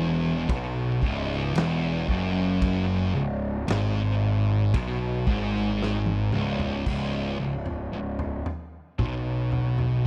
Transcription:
Already playing: E1 E2
0.49 B1 B2, kick, ride bell
1.02 C#1 C#2, kick
1.32 snare
1.54 E1 E2, snare, ride bell
2.08 F#1 F#2, kick
2.62 kick, ride bell
3.14 C#1 C#2
3.68 G#1 G#2, snare, ride bell
4.74 B1 B2, kick, ride bell
5.27 G#1 G#2, kick
5.56 snare
5.82 snare
6.06 high tom
6.33 C#1 C#2, mid tom
6.59 floor tom
6.86 C#1 C#2, kick, floor tom, crash
7.40 C#1 C#2
7.66 floor tom
7.93 C#1 C#2
8.19 floor tom
8.46 floor tom
8.99 B1 B2, kick, floor tom
9.52 floor tom
9.78 floor tom

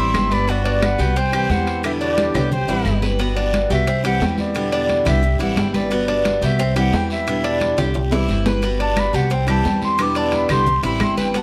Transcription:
Already playing: A1 C4 E4 E5 C6
0.00 E3 G3
0.14 G1 E3 G3 C4 E4, high conga, high timbale, low timbale, short guiro, claves
0.31 B4 D5 B5, high conga, short guiro
0.47 G3 B3 F#4 D5, high timbale, long guiro
0.65 D4, high conga, high timbale
0.82 B4 F#5, high conga, high timbale, short guiro, claves
0.98 C2 B3 F#4 G4, short guiro
1.16 C4 C5 G5, muted steel-string acoustic guitar stroke, high conga, high timbale, long guiro
1.32 E3 G3 C4 E4 G4, high conga, high timbale, claves
1.49 E2 E3 G3 C4 E4 C5 F#5, high conga, low timbale, short guiro
1.67 high timbale, short guiro
1.83 B2 D3 G3 B3 E4 G4 E5, high conga, high timbale, long guiro, claves
2.01 D4 G4 D5, high conga
2.18 high conga, high timbale, short guiro
2.34 C2 D3 G3 B3 E4 G4, high conga, low conga, high timbale, short guiro, claves
2.51 C5 G5, muted steel-string acoustic guitar stroke, high conga, low conga, long guiro
2.68 A1 E3 G3 C4 E4, high conga, high timbale
2.85 G1 E3 G3 C4 E4, high conga, short guiro, claves
3.02 B4, high conga, low timbale, short guiro
3.19 G3 B3 F#4, high conga, high timbale, long guiro
3.37 D4, high conga, high timbale
3.53 high conga, high timbale, low timbale, short guiro
3.70 C2 B3 F#4 G4 E5, high conga, short guiro
3.87 C4, muted steel-string acoustic guitar stroke, high conga, high timbale, long guiro
4.04 E3 G3 C4 E4 G4 F#5, high conga, high timbale
4.20 E2 E3 C4 E4, high conga, low timbale, short guiro
4.24 G5
4.38 D5, high conga, short guiro
4.55 B2 D3 G3 B3 E4, high conga, high timbale, long guiro
4.72 D4, high conga, high timbale
4.89 high conga, high timbale, low timbale, short guiro
5.05 C2 D3 G3 B3 E4 G4 E5, high conga, low conga, high timbale, short guiro
5.23 muted steel-string acoustic guitar stroke, high conga, long guiro
5.39 A1 E3 G3 C4 E4 F#5, high conga, high timbale
5.56 G1 E3 G3 C4 E4 G5, high conga, high timbale, low timbale, short guiro
5.74 B4 D5, high conga, short guiro
5.90 G3 B3 F#4, high conga, high timbale, long guiro
6.08 D4, high conga, high timbale
6.25 high conga, high timbale, low timbale, short guiro
6.41 C2 B3 F#4 G4 E5, high conga, short guiro
6.59 C4, muted steel-string acoustic guitar stroke, high conga, high timbale, long guiro
6.76 E3 G3 C4 E4 G4 F#5, high conga, high timbale
6.92 E2 E3 G3 C4 E4 G5, high conga, low timbale, short guiro
7.10 E5, short guiro
7.27 B2 D3 G3 B3 E4, high conga, high timbale, long guiro
7.44 D4, high conga, high timbale
7.61 high conga, high timbale, low timbale, short guiro
7.77 C2 D3 G3 B3 E4 G4, high conga, low conga, high timbale, short guiro
7.94 muted steel-string acoustic guitar stroke, high conga, low conga, high timbale, long guiro
8.11 E3 G3 C4 E4, high conga, low timbale
8.28 G1 E3 G3 C4 E4, high conga, short guiro
8.46 B4, high conga, low timbale, short guiro
8.62 G3 B3 F#4, high conga, high timbale, long guiro
8.80 D4 A5, high conga, high timbale
8.97 B5, high conga, high timbale, low timbale, short guiro, claves
9.13 C2 B3 F#4 G4 F#5, high conga, short guiro
9.30 C4, muted steel-string acoustic guitar stroke, high conga, high timbale, long guiro
9.34 G5
9.47 E3 G3 C4 E4 G4 A5, high conga, high timbale, claves
9.64 E2 E3 G3 C4 E4, high conga, low timbale, short guiro
9.82 C6, high conga, short guiro
9.98 B2 D3 G3 B3 E4 D6, high conga, high timbale, long guiro, claves
10.15 D4 A5, high conga, high timbale
10.32 B5, high conga, high timbale, low timbale, short guiro
10.49 C2 D3 G3 B3 E4 G4 C6, high conga, low conga, high timbale, short guiro, claves
10.66 muted steel-string acoustic guitar stroke, high conga, low conga, long guiro
10.83 A1 E3 G3 C4 E4 B5, high conga, high timbale
11.00 G1 E3 G3 C4 E4 C6, high conga, high timbale, low timbale, short guiro, claves
11.17 B4 G5, high conga, short guiro
11.34 G3 B3 F#4 A5, high conga, high timbale, long guiro

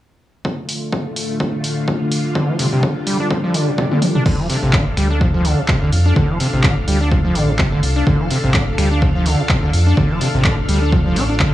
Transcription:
0.45 D3 A3 D4 F4, kick
0.55 A4
0.69 open hi-hat
0.92 kick
1.16 open hi-hat
1.40 F4, kick
1.47 A5
1.64 open hi-hat
1.88 kick
2.12 open hi-hat
2.35 D3 G3, kick
2.49 F3
2.59 C3, open hi-hat
2.72 C3
2.83 D3, kick
3.07 G3, open hi-hat
3.20 D4
3.31 F3, kick, swell
3.44 F3
3.54 D3, open hi-hat
3.68 C3
3.78 C3, kick
3.91 D3, high tom
4.02 open hi-hat, mid tom
4.15 D4, mid tom
4.26 D2 D3 D4 A4 F5, kick, crash
4.39 F3
4.50 C3, open hi-hat
4.63 A1 C3
4.73 D3, kick, clap
4.97 D2 G3, finger snap, open hi-hat
5.10 D4
5.21 F3, kick
5.34 F3
5.45 D3, open hi-hat
5.58 C3
5.68 C3, kick, clap
5.82 D2 D3
5.92 F2, open hi-hat
6.06 D4
6.16 D2 D3, kick
6.29 F3
6.40 C3, open hi-hat
6.53 A1 C3
6.63 D3, kick, clap
6.88 D2 G3, open hi-hat
7.01 D4
7.11 F3, kick
7.25 F3
7.35 A1 D3, open hi-hat
7.48 C3
7.59 C3, kick, clap
7.72 D3
7.83 C2, open hi-hat
7.96 D4
8.07 D2 D3, kick
8.20 F3
8.31 C3, open hi-hat
8.44 A1 C3
8.54 D3, kick, clap
8.78 D2 G3, finger snap, open hi-hat
8.91 D4
9.02 F3, kick
9.15 F3
9.26 D3, open hi-hat
9.39 C3
9.49 C3, kick, clap
9.63 D2 D3
9.73 F2, open hi-hat
9.87 D4
9.97 D2 D3, kick
10.10 F3
10.21 C3, open hi-hat
10.34 A1 C3
10.44 D3, kick, clap
10.69 D2 G3, open hi-hat
10.82 D4
10.92 F3, kick
11.06 F3
11.16 A1 D4, open hi-hat
11.30 D4
11.40 D3, kick, clap

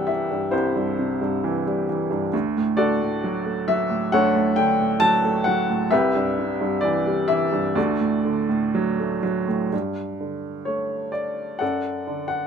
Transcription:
Already playing: C2 G2 C3 E3 G3 G4 B4 E5 F#5 G5 A5
0.07 E3 E5
0.31 G2
0.51 C2 E4 G4 C5
0.75 G2
0.99 C3
1.21 G2
1.44 E3
1.67 G3
1.89 E3
2.11 G2
2.33 D2
2.57 A2
2.77 D3 F#4 A4 D5
3.02 A2
3.24 F#3
3.46 A3
3.68 F#3 E5
3.90 A2
4.12 D2 A4 C#5 F#5
4.35 A2
4.56 D3 G5
4.80 A2
5.00 F#3 A5
5.25 A3
5.44 F#3 F#5
5.70 A2
5.91 C2 G4 B4 E5
6.15 G2
6.39 C3
6.61 G2
6.81 E3 D5
7.07 G3
7.28 E3 E5
7.52 G2
7.75 D2 F#4 A4 D5
8.01 A2
8.25 D3
8.49 A2
8.75 F#3
9.00 A3
9.23 F#3
9.48 A2
9.73 G2
10.20 D3
10.65 A3 C#5
11.12 D5
11.59 F#2 A4 D5 F#5
12.07 D3
12.28 F#5

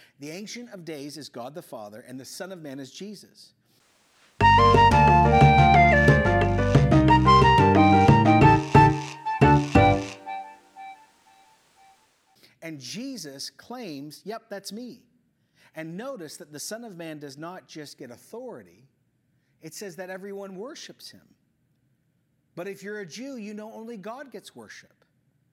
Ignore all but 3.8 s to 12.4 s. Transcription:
4.41 G1 A#5, high bongo, high conga, long guiro, claves
4.57 A#3 A#4 D5 C6, high conga
4.74 A#5, high bongo, high conga, short guiro, claves
4.91 D2 A#3 A#4 D5 A5, high conga, short guiro
5.08 F3 F4 F5, high bongo, high conga, long guiro
5.25 A#3 A#4 D5, high conga
5.31 G5
5.41 D2, high bongo, low bongo, high conga, short guiro, claves
5.58 F3 F4 F5, high conga, short guiro
5.74 F3 F4 F5, high bongo, high conga, long guiro
5.91 D5, high bongo, high conga, claves
6.08 G#3 G#4 C5, high bongo, high conga, short guiro
6.25 G1 F3 F4 F5, high bongo, high conga, short guiro
6.41 high bongo, high conga, long guiro, claves
6.58 B3 B4 D5, high bongo, high conga
6.75 C2, high bongo, low bongo, high conga, short guiro
6.91 D#3 D#4 D#5, high conga, short guiro
7.08 A#5, high bongo, high conga, long guiro, claves
7.25 G3 G4 A#4 C6, high conga
7.41 A#5, high bongo, high conga, short guiro, claves
7.58 G2 G3 G4 A#4 A5, high conga, short guiro
7.75 D#3 D#4 D#5 G5, high bongo, high conga, long guiro
7.91 G3 G4 A#4, high conga
8.08 A2 A#5, high bongo, low bongo, high conga, short guiro, claves
8.25 D#3 D#4 D#5 G5, short guiro
8.41 A1 D#4 G4 A4 A5, high bongo, high conga, long guiro, claves
8.74 A1 D#4 G4 A4 A5, high bongo, high conga, long guiro, claves
9.41 D2 D4 F#4 A4 A5, high bongo, high conga, long guiro, claves
9.75 G1 G3 D4 F4 G4 B4 D5 G5, low bongo, low conga, long guiro, claves

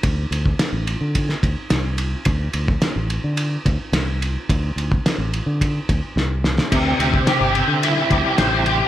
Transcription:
0.03 D2, kick, ride
0.31 D2, ride
0.46 kick
0.59 snare, ride
0.73 A1
0.87 ride
1.01 D3
1.15 kick, ride
1.29 snare
1.43 D2, kick, ride
1.70 C2, snare, ride
1.98 ride
2.25 D2, kick, ride
2.53 D2, ride
2.68 kick
2.82 snare, ride
2.96 A1
3.10 ride
3.24 D3
3.37 ride
3.65 D2, kick, ride
3.92 C2, snare, ride
4.22 ride
4.49 D2, kick, ride
4.76 D2, ride
4.92 kick
5.06 snare, ride
5.18 A1
5.34 ride
5.46 D3
5.61 kick, ride
5.89 D2, kick, ride
6.16 C2, snare
6.44 snare
6.58 snare
6.72 D2 C3, kick, crash, ride
6.99 D2 C4, ride
7.14 kick
7.27 G4, snare, ride
7.41 G1
7.55 C4, ride
7.68 D3
7.83 E4, ride
8.10 D2 G4, kick, ride
8.38 A1 C5, snare, ride
8.66 G4, ride

